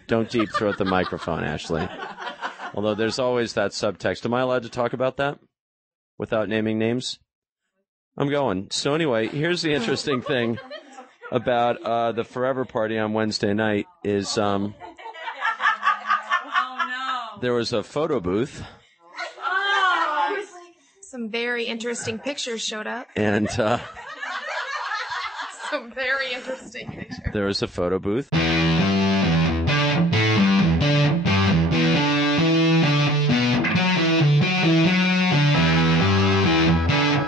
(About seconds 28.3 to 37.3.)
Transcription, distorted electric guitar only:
\new Staff \with { instrumentName = "Distorted electric guitar" } { \clef bass \time 4/4 \key b \dorian \tempo 4 = 133 <e, e>4 <g, g>4 <e, e>8 e,8 <d d'>8 r8 | <a, a>8 <g, g>8 e,8 <d d'>8 r8 <g, g>8 e,8 <e, e>8 | <d d'>4 <e e'>4 <d d'>8 d8 <b, b>8 r8 | <fis fis'>8 <e e'>8 d8 <fis fis'>8 <e e'>8 <fis fis'>4 <d d'>8 |
<e, e>4 <g, g>4 <e, e>8 e,8 <d d'>8 r8 | }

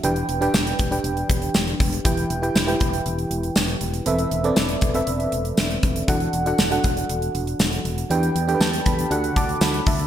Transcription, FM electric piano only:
<<
  \new Staff \with { instrumentName = "FM electric piano" } { \time 4/4 \key g \major \tempo 4 = 119 << { r1 | r1 | r1 | r1 |
r4 a''8 b''4 <a'' d'''>8 <fis'' b''>8 <e'' a''>8 | } \\ { <d' g' b' g''>8. <d' g' b' g''>4 <d' g' b' g''>4.~ <d' g' b' g''>16 r8 | <e' g' b' g''>8. <e' g' b' g''>8 <e' g' b' g''>4.~ <e' g' b' g''>16 r4 | <c' a' b' e''>8. <c' a' b' d''>4 <c' a' b' e''>4.~ <c' a' b' e''>16 r8 | <d' fis' a' fis''>8. <d' fis' a' fis''>8 <d' fis' a' fis''>4.~ <d' fis' a' fis''>16 r4 |
<d' g' b' g''>8. <d' g' a' b' g''>4 r16 <d' fis' a' fis''>4.~ <d' fis' a' fis''>16 r16 | } >> }
  \new Staff \with { instrumentName = "FM electric piano" } { \clef bass \time 4/4 \key g \major e4. r2 r8 | e4. r2 r8 | e4. r2 r8 | e4. r2 r8 |
e4. r8 d4. r8 | }
>>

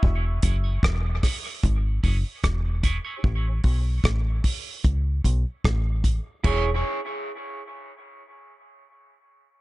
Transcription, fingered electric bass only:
\new Staff \with { instrumentName = "Fingered electric bass" } { \clef bass \time 4/4 \key e \major \tempo 4 = 75 e,,8 fis,,8 e,,8 r8 gis,,8 fis,,16 r16 e,,8. r16 | a,,8 b,,8 a,,8 r8 cis,8 b,,16 r16 a,,8. r16 | e,,8 r2. r8 | }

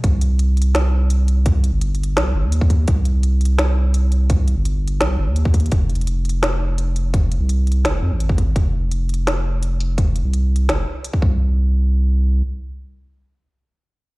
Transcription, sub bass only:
\new Staff \with { instrumentName = "Sub bass" } { \clef bass \time 4/4 \key f \dorian \tempo 4 = 169 c,1~ | c,8. g,,4~ g,,16 c,8 g,,16 ees,4~ ees,16 | c,1~ | c,8. g,,4~ g,,16 c,8 g,,16 ees,4~ ees,16 |
f,,1~ | f,,8. c,4~ c,16 f,,8 f,16 aes,,4~ aes,,16 | f,,1~ | f,,8. c,4~ c,16 f,,8 r4 c,8~ |
c,2. r4 | r1 | }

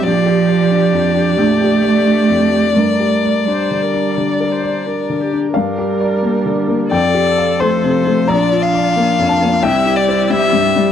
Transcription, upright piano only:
\new Staff \with { instrumentName = "Upright piano" } { \time 4/4 \key g \dorian \tempo 4 = 88 << { r1 | r1 | f''2 g''4 c'''4 | bes''4. a''8 g''2 | } \\ { \tuplet 3/2 { bes,,8 g'8 d''8 d'8 f,8 d'8 bes,,8 g'8 d''8 d'8 f,8 d'8 } | \tuplet 3/2 { g,8 g'8 d''8 d'8 d8 d'8 d8 bes'8 d''8 d'8 d8 d'8 } | \tuplet 3/2 { g,8 g'8 d''8 bes8 d8 bes8 f,8 g'8 f''8 a8 c8 a8 } | \tuplet 3/2 { bes,,8 f'8 d''8 bes8 f,8 bes8 c,8 e'8 c''8 g8 g,8 g8 } | } >> }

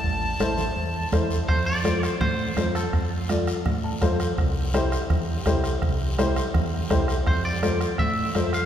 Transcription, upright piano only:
\new Staff \with { instrumentName = "Upright piano" } { \time 4/4 \key f \lydian \tempo 4 = 166 << { r1 | r1 | r2 r8 a''8 f''4 | r1 |
r1 | r1 | } \\ { r4 <e' a' c''>8 r4. <e' a' c''>8 r8 | r4 <f' a' c''>8 r4. <f' a' c''>8 r8 | r4 <f' a' d''>8 r4. <f' a' c''>8 r8 | r4 <e' g' c''>8 r4. <e' g' c''>8 r8 |
r4 <e' g' c''>8 r4. <e' g' c''>8 r8 | r4 <f' a' c''>8 r4. <f' a' c''>8 r8 | } >> }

